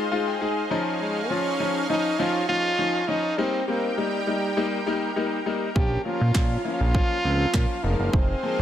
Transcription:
0.00 0.41 G#3 medium
0.00 5.72 D#4 medium
0.00 3.34 G#4 medium
0.00 0.69 C5 medium
0.00 0.67 F5 medium
0.00 downlifter medium
0.11 0.32 G#3 medium
0.11 0.32 D#4 medium
0.11 0.32 F4 medium
0.11 0.26 F5 medium
0.27 0.40 G5 medium
0.41 0.61 G#3 medium
0.41 0.62 D#4 medium
0.41 0.62 G#4 medium
0.41 0.69 G#5 medium
0.71 1.19 F3 medium
0.71 1.19 C#4 medium
0.71 1.19 D#4 loud
0.71 3.35 C#5 medium
0.71 3.35 F5 medium
0.71 0.98 A#5 medium
1.01 1.32 G#3 medium
1.30 1.51 F3 medium
1.30 1.51 C#4 medium
1.30 1.89 C#4 loud
1.30 1.51 F4 medium
1.60 1.80 F3 medium
1.60 1.80 C#4 medium
1.60 1.81 D#4 medium
1.89 2.10 F3 medium
1.89 2.10 C#4 medium
1.89 2.21 D#4 loud
1.89 2.10 D#4 medium
2.19 2.40 F3 medium
2.19 2.40 C#4 medium
2.19 2.40 D#4 loud
2.19 2.48 F4 loud
2.49 2.69 F3 medium
2.49 2.70 C#4 medium
2.49 2.70 D#4 medium
2.49 3.10 F4 loud
2.78 2.99 F3 medium
2.78 2.99 C#4 medium
2.78 2.99 D#4 medium
3.08 3.29 F3 medium
3.08 3.29 C#4 medium
3.08 3.40 D#4 loud
3.08 3.29 D#4 medium
3.38 3.58 G3 medium
3.38 3.59 A#3 medium
3.38 3.67 C4 loud
3.38 3.59 D#4 loud
3.38 5.73 G4 medium
3.38 7.80 A#4 medium
3.38 5.73 G5 medium
3.68 3.88 G3 medium
3.68 3.88 A#3 medium
3.68 3.99 A#3 medium
3.68 3.88 C4 medium
3.97 4.18 G3 medium
3.97 5.16 G3 medium
3.97 4.18 A#3 medium
3.97 4.18 D#4 medium
4.27 4.47 G3 medium
4.27 4.48 A#3 medium
4.27 4.48 D#4 medium
4.57 4.77 G3 medium
4.57 4.77 A#3 medium
4.57 4.77 D#4 loud
4.86 5.07 G3 medium
4.86 5.07 A#3 medium
4.86 5.07 D#4 loud
5.16 5.37 G3 medium
5.16 5.37 A#3 medium
5.16 5.37 D#4 medium
5.46 5.66 G3 medium
5.46 5.66 A#3 medium
5.46 5.67 D#4 medium
5.75 5.98 A#1 loud
5.75 5.96 F3 medium
5.75 5.96 A#3 medium
5.75 7.82 C#4 medium
5.75 5.96 C#4 loud
5.75 7.82 F4 medium
5.75 6.03 G4 loud
5.75 8.61 F5 medium
5.75 kick loud
6.05 6.26 F3 medium
6.05 6.26 A#3 medium
6.05 6.26 C#4 medium
6.05 6.61 F4 loud
6.21 6.32 A#2 medium
6.34 6.57 A#2 loud
6.34 6.55 F3 medium
6.34 6.56 A#3 medium
6.34 6.56 C#4 medium
6.34 kick loud
6.34 snare medium
6.34 clap loud
6.65 6.85 F3 medium
6.65 6.85 A#3 medium
6.65 6.85 C#4 medium
6.65 7.85 F4 loud
6.81 7.03 A#1 loud
6.94 7.15 F3 medium
6.94 7.15 A#3 medium
6.94 7.15 C#4 loud
6.94 kick loud
7.24 7.46 C#2 medium
7.24 7.45 F3 medium
7.24 7.45 A#3 medium
7.24 7.45 C4 medium
7.53 7.66 A#2 loud
7.53 7.74 F3 medium
7.53 7.75 A#3 medium
7.53 7.75 C#4 medium
7.53 kick loud
7.53 snare medium
7.53 clap loud
7.83 7.95 F1 loud
7.83 8.32 F3 medium
7.83 8.32 G#3 medium
7.83 8.15 A#3 medium
7.83 8.61 D#4 medium
7.83 8.32 D#4 medium
7.83 8.61 G#4 medium
7.83 8.61 C5 medium
7.99 8.10 F#1 medium
8.13 8.35 F1 loud
8.13 8.61 C4 medium
8.13 kick loud
8.43 8.61 F3 medium
8.43 8.61 G#3 medium
8.43 8.61 A#3 medium

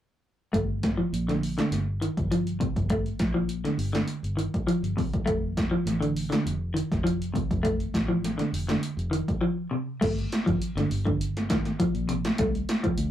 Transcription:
0.53 1.00 G1 medium
0.53 0.78 A3 medium
0.53 kick medium
0.53 closed hi-hat medium
0.83 kick medium
0.83 snare medium
0.83 closed hi-hat soft
0.97 1.23 F3 medium
1.13 1.59 A#1 medium
1.13 closed hi-hat medium
1.28 1.53 D3 medium
1.28 snare soft
1.28 closed hi-hat soft
1.43 open hi-hat medium
1.58 1.83 D3 medium
1.58 snare medium
1.58 closed hi-hat soft
1.71 2.07 G1 medium
1.71 snare soft
1.71 closed hi-hat medium
2.01 2.26 D#3 medium
2.01 closed hi-hat soft
2.17 2.64 G1 medium
2.17 kick medium
2.17 closed hi-hat soft
2.31 2.56 F3 medium
2.31 closed hi-hat medium
2.47 closed hi-hat soft
2.60 2.85 C3 medium
2.60 kick medium
2.60 closed hi-hat soft
2.76 3.10 G1 medium
2.76 kick medium
2.76 closed hi-hat soft
2.90 3.15 A3 medium
2.90 kick medium
2.90 closed hi-hat medium
3.06 closed hi-hat soft
3.19 3.66 A#1 medium
3.19 kick medium
3.19 snare medium
3.19 closed hi-hat soft
3.34 3.60 F3 medium
3.49 closed hi-hat medium
3.64 3.90 D3 medium
3.64 snare soft
3.64 closed hi-hat soft
3.78 4.02 G1 medium
3.78 open hi-hat medium
3.93 4.19 D3 medium
3.93 snare medium
4.08 closed hi-hat medium
4.23 4.47 G1 medium
4.23 closed hi-hat soft
4.37 4.62 D#3 medium
4.37 closed hi-hat soft
4.54 kick medium
4.54 closed hi-hat soft
4.67 4.92 F3 medium
4.67 closed hi-hat medium
4.82 4.94 G1 medium
4.82 closed hi-hat soft
4.97 5.22 C3 medium
4.97 kick medium
4.97 open hi-hat medium
5.13 muted fingered electric bass stroke soft
5.13 kick medium
5.13 closed hi-hat soft
5.26 5.74 F1 medium
5.26 5.51 A3 medium
5.26 kick medium
5.26 closed hi-hat medium
5.57 kick medium
5.57 snare medium
5.57 closed hi-hat soft
5.71 5.97 F3 medium
5.86 6.33 A1 medium
5.86 snare soft
5.86 closed hi-hat medium
6.01 6.26 D3 medium
6.01 closed hi-hat soft
6.17 open hi-hat medium
6.30 6.56 D3 medium
6.30 snare medium
6.30 closed hi-hat soft
6.46 6.81 F1 medium
6.46 closed hi-hat medium
6.74 7.00 D#3 medium
6.74 closed hi-hat medium
6.92 7.38 F1 medium
6.92 kick medium
6.92 snare soft
6.92 closed hi-hat soft
7.04 7.29 F3 medium
7.04 closed hi-hat medium
7.22 closed hi-hat soft
7.34 7.59 C3 medium
7.34 kick medium
7.34 closed hi-hat medium
7.51 7.85 F1 medium
7.51 kick medium
7.51 closed hi-hat soft
7.63 7.88 A3 medium
7.63 kick medium
7.63 closed hi-hat medium
7.80 closed hi-hat soft
7.94 8.40 A1 medium
7.94 kick medium
7.94 snare medium
7.94 closed hi-hat soft
8.08 8.34 F3 medium
8.24 snare soft
8.24 closed hi-hat medium
8.38 8.63 D3 medium
8.38 snare soft
8.38 closed hi-hat soft
8.52 8.76 F1 medium
8.52 open hi-hat medium
8.69 8.93 D3 medium
8.69 snare medium
8.83 closed hi-hat medium
8.97 9.21 F1 medium
8.97 closed hi-hat soft
9.11 9.37 D#3 medium
9.11 closed hi-hat soft
9.28 kick medium
9.28 closed hi-hat soft
9.41 9.66 F3 medium
9.71 9.96 C3 medium
10.01 10.25 G1 medium
10.01 10.26 A3 medium
10.01 kick medium
10.01 snare soft
10.01 closed hi-hat medium
10.01 crash medium
10.18 closed hi-hat soft
10.32 snare medium
10.32 closed hi-hat medium
10.46 10.58 G1 medium
10.46 10.71 F3 medium
10.46 kick medium
10.46 closed hi-hat soft
10.60 muted fingered electric bass stroke soft
10.60 closed hi-hat medium
10.75 10.87 G1 medium
10.75 11.02 D3 medium
10.75 snare soft
10.75 closed hi-hat soft
10.90 11.72 G1 medium
10.90 open hi-hat medium
11.05 11.30 D3 medium
11.05 kick medium
11.21 closed hi-hat medium
11.37 snare soft
11.37 closed hi-hat soft
11.50 11.75 D#3 medium
11.50 kick medium
11.50 snare medium
11.50 closed hi-hat medium
11.65 snare soft
11.65 closed hi-hat soft
11.80 12.04 F3 medium
11.80 kick medium
11.80 closed hi-hat medium
11.94 12.29 A#1 medium
11.94 closed hi-hat soft
12.09 12.34 C3 medium
12.09 closed hi-hat medium
12.25 snare medium
12.25 closed hi-hat soft
12.38 12.62 C2 medium
12.38 12.64 A3 medium
12.38 kick medium
12.38 snare soft
12.38 closed hi-hat medium
12.55 closed hi-hat soft
12.69 snare medium
12.69 closed hi-hat medium
12.84 13.09 F3 medium
12.84 kick medium
12.84 closed hi-hat soft
12.97 13.10 D2 medium
12.97 closed hi-hat medium

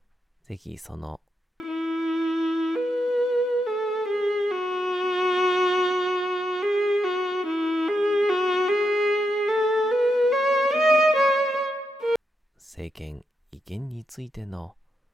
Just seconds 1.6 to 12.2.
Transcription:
1.67 2.73 E4 medium
2.75 3.64 B4 medium
3.66 4.08 A4 soft
4.07 4.51 G#4 medium
4.51 6.63 F#4 medium
6.62 7.05 G#4 medium
7.03 7.46 F#4 medium
7.46 7.88 E4 medium
7.88 8.29 G#4 medium
8.29 8.69 F#4 medium
8.68 9.48 G#4 medium
9.48 9.90 A4 medium
9.90 10.33 B4 medium
10.32 10.74 C#5 medium
10.73 11.15 D#5 medium
11.16 11.59 C#5 medium
12.02 12.16 A#4 medium

